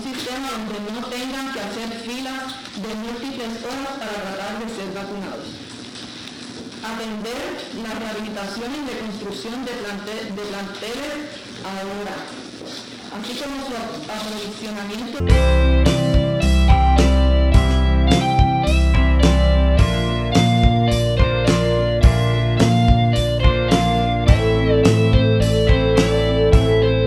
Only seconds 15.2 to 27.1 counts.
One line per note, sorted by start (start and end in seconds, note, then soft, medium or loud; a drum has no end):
15.20 15.31 C4 medium
15.20 15.31 F4 soft
15.20 15.30 A4 medium
15.29 15.82 C2 medium
15.29 15.58 C3 medium
15.29 15.58 E3 medium
15.29 15.58 G3 medium
15.29 15.58 C4 medium
15.29 15.58 E4 medium
15.29 15.85 C5 medium
15.29 15.57 C5 medium
15.29 kick loud
15.29 open hi-hat medium
15.58 15.86 G3 soft
15.58 15.86 C4 soft
15.58 15.87 E4 soft
15.58 15.86 C5 medium
15.85 16.38 C3 medium
15.85 16.15 C3 medium
15.85 16.15 E3 medium
15.85 16.15 G3 medium
15.85 16.15 C4 medium
15.85 16.15 E4 medium
15.85 16.15 C5 medium
15.85 16.44 D5 medium
15.85 snare loud
15.85 open hi-hat medium
16.14 16.42 C4 soft
16.14 16.43 E4 soft
16.14 16.43 C5 medium
16.14 kick medium
16.19 16.41 G3 soft
16.40 17.51 C2 medium
16.40 16.71 G3 medium
16.40 16.71 C4 medium
16.40 16.70 E4 medium
16.40 16.70 E5 medium
16.40 open hi-hat soft
16.45 16.69 C5 medium
16.68 16.96 C3 medium
16.68 16.97 E3 medium
16.68 16.98 C4 soft
16.68 16.98 E4 soft
16.68 16.98 C5 medium
16.68 16.98 G5 medium
16.68 kick medium
16.73 16.97 G3 soft
16.96 17.26 C3 medium
16.96 17.26 E3 medium
16.96 17.26 G3 medium
16.96 17.26 C4 medium
16.96 17.25 E4 medium
16.96 17.25 C5 medium
16.96 17.51 D5 medium
16.96 snare loud
16.96 open hi-hat soft
17.26 17.53 G3 soft
17.26 17.52 C4 soft
17.26 17.54 E4 soft
17.26 17.53 C5 soft
17.52 18.07 C2 medium
17.52 17.82 C3 medium
17.52 17.82 E3 medium
17.52 17.82 G3 medium
17.52 17.82 C4 medium
17.52 17.81 E4 medium
17.52 17.81 C5 medium
17.52 18.07 E5 medium
17.52 kick loud
17.52 open hi-hat medium
17.69 snare soft
17.82 18.10 G3 soft
17.82 18.10 C4 soft
17.82 18.10 E4 medium
17.82 18.10 C5 medium
18.07 18.62 C3 medium
18.07 18.39 C3 medium
18.07 18.39 E3 medium
18.07 18.39 G3 medium
18.07 18.39 C4 medium
18.07 18.38 C5 medium
18.07 18.21 F5 medium
18.07 open hi-hat medium
18.12 18.39 E4 medium
18.12 snare loud
18.21 18.66 G5 medium
18.39 18.64 G3 soft
18.39 18.65 C4 soft
18.39 18.66 E4 soft
18.39 18.67 C5 medium
18.39 kick medium
18.63 19.75 C2 medium
18.63 18.94 G3 medium
18.63 18.95 C4 medium
18.63 18.95 E4 medium
18.63 19.20 E5 medium
18.63 open hi-hat soft
18.69 18.93 C5 medium
18.94 19.22 C3 medium
18.94 19.22 E3 medium
18.94 19.23 G3 soft
18.94 19.24 C4 soft
18.94 19.24 E4 soft
18.94 19.23 C5 soft
18.94 kick medium
19.20 19.51 C3 medium
19.20 19.51 E3 medium
19.20 19.79 D5 medium
19.20 snare loud
19.20 open hi-hat medium
19.25 19.52 G3 medium
19.25 19.52 C4 medium
19.25 19.51 E4 medium
19.25 19.50 C5 medium
19.51 19.78 G3 soft
19.51 19.79 C4 soft
19.51 19.79 E4 medium
19.51 19.79 C5 medium
19.77 20.31 A#1 medium
19.77 20.06 A#2 medium
19.77 21.18 D3 medium
19.77 20.07 F3 medium
19.77 20.07 A#3 medium
19.77 20.07 D4 medium
19.77 20.06 F4 medium
19.77 20.05 A#4 medium
19.77 20.32 E5 medium
19.77 kick loud
19.77 open hi-hat medium
20.06 20.33 A#3 soft
20.06 20.34 D4 soft
20.06 20.34 F4 soft
20.06 20.34 A#4 medium
20.32 20.63 A#2 medium
20.32 20.88 A#2 medium
20.32 20.63 F3 medium
20.32 20.63 A#3 medium
20.32 20.64 D4 medium
20.32 20.64 F4 medium
20.32 20.63 A#4 medium
20.32 20.92 F5 medium
20.32 snare loud
20.32 open hi-hat medium
20.63 20.89 A#3 soft
20.63 20.91 D4 soft
20.63 20.92 F4 soft
20.63 20.92 A#4 medium
20.63 kick medium
20.88 22.00 A#1 medium
20.88 21.19 A#3 medium
20.88 21.17 D5 medium
20.88 open hi-hat medium
20.92 21.20 D4 medium
20.92 21.18 F4 medium
20.92 21.18 A#4 medium
21.17 21.45 A#3 soft
21.17 21.45 D4 soft
21.17 21.46 F4 soft
21.17 21.46 A#4 medium
21.17 21.48 C5 medium
21.17 kick medium
21.22 21.46 A#2 medium
21.22 21.47 D3 medium
21.45 21.75 A#2 medium
21.45 22.02 D3 medium
21.45 21.75 F3 medium
21.45 21.75 A#3 medium
21.45 21.75 D4 medium
21.45 21.75 F4 medium
21.45 21.73 A#4 medium
21.45 22.01 D5 medium
21.45 snare loud
21.45 open hi-hat soft
21.75 22.02 A#3 soft
21.75 22.03 D4 soft
21.75 22.03 F4 soft
21.75 22.03 A#4 soft
22.01 22.56 A#1 medium
22.01 22.31 A#2 medium
22.01 23.42 D3 medium
22.01 22.32 F3 medium
22.01 22.32 A#3 medium
22.01 22.32 D4 medium
22.01 22.32 F4 medium
22.01 22.31 A#4 medium
22.01 22.57 E5 medium
22.01 kick loud
22.01 open hi-hat medium
22.32 22.59 A#3 soft
22.32 22.58 D4 soft
22.32 22.59 F4 soft
22.32 22.59 A#4 medium
22.57 22.87 A#2 medium
22.57 23.12 A#2 medium
22.57 22.87 F3 medium
22.57 22.88 A#3 medium
22.57 22.88 D4 medium
22.57 22.87 F4 medium
22.57 22.86 A#4 medium
22.57 23.17 F5 medium
22.57 snare loud
22.57 open hi-hat medium
22.87 23.16 A#3 soft
22.87 23.16 D4 soft
22.87 23.16 F4 soft
22.87 23.16 A#4 medium
22.87 kick medium
23.13 24.25 A#1 medium
23.13 23.40 D5 medium
23.13 open hi-hat soft
23.17 23.45 A#3 medium
23.17 23.45 D4 medium
23.17 23.44 F4 medium
23.17 23.42 A#4 medium
23.40 23.72 A#4 medium
23.40 23.68 C5 medium
23.44 23.70 A#2 medium
23.44 23.70 D3 medium
23.44 23.71 A#3 soft
23.44 23.72 D4 soft
23.44 23.72 F4 soft
23.44 kick medium
23.68 24.00 A#2 medium
23.68 24.27 D3 medium
23.68 24.00 F3 medium
23.68 24.00 A#3 medium
23.68 24.26 F5 medium
23.68 snare loud
23.68 open hi-hat medium
23.73 24.01 D4 medium
23.73 24.01 F4 medium
23.73 24.00 A#4 medium
24.01 24.30 A#3 soft
24.01 24.29 D4 soft
24.01 24.29 F4 medium
24.01 24.29 A#4 medium
24.27 24.81 A1 medium
24.27 24.57 A2 medium
24.27 24.57 E3 medium
24.27 24.58 A3 medium
24.27 24.58 C4 medium
24.27 24.82 E5 medium
24.27 kick loud
24.27 open hi-hat medium
24.31 24.56 E4 medium
24.31 24.55 A4 medium
24.57 24.85 A3 soft
24.57 24.85 C4 soft
24.57 24.85 E4 medium
24.57 24.85 A4 medium
24.84 25.37 A2 medium
24.84 25.13 A2 medium
24.84 25.14 E3 medium
24.84 25.14 A3 medium
24.84 25.13 C4 medium
24.84 25.12 E4 medium
24.84 25.11 A4 medium
24.84 25.13 E5 medium
24.84 snare loud
24.84 open hi-hat medium
25.12 25.39 A3 soft
25.12 25.41 C4 soft
25.12 25.41 E4 soft
25.12 25.41 A4 medium
25.12 25.42 C5 medium
25.12 kick medium
25.40 26.49 A1 medium
25.40 25.69 A3 medium
25.40 25.70 C4 medium
25.40 25.70 E4 medium
25.40 25.69 A4 medium
25.40 25.69 D5 medium
25.40 open hi-hat medium
25.67 25.94 A2 medium
25.67 25.96 E3 medium
25.67 25.96 A3 medium
25.67 25.95 C4 medium
25.67 25.98 E4 medium
25.67 25.98 A4 soft
25.67 25.98 C5 medium
25.67 kick medium
25.72 25.97 A3 soft
25.72 25.97 C4 soft
25.72 25.98 E4 medium
25.95 26.26 A2 medium
25.95 26.26 E3 medium
25.95 26.26 A3 medium
25.95 26.26 C4 medium
25.95 26.25 E4 medium
25.95 26.24 A4 medium
25.95 26.52 D5 medium
25.95 snare loud
25.95 open hi-hat medium
26.25 26.53 A3 soft
26.25 26.54 C4 soft
26.25 26.54 E4 soft
26.25 26.53 A4 medium
26.52 27.05 A1 medium
26.52 26.82 A2 medium
26.52 26.82 E3 medium
26.52 26.82 A3 medium
26.52 26.83 C4 medium
26.52 26.83 E4 medium
26.52 26.82 A4 medium
26.52 26.82 E5 medium
26.52 kick loud
26.52 open hi-hat medium
26.82 27.07 C4 soft
26.82 27.07 E4 soft
26.82 27.07 C5 medium
26.87 27.07 A3 soft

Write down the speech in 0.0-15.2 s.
sistema donde no tengan que hacer filas de múltiples horas para tratar de ser vacunados. Atender las rehabilitaciones de construcción de, de planteles ahora, así como su aprovisionamiento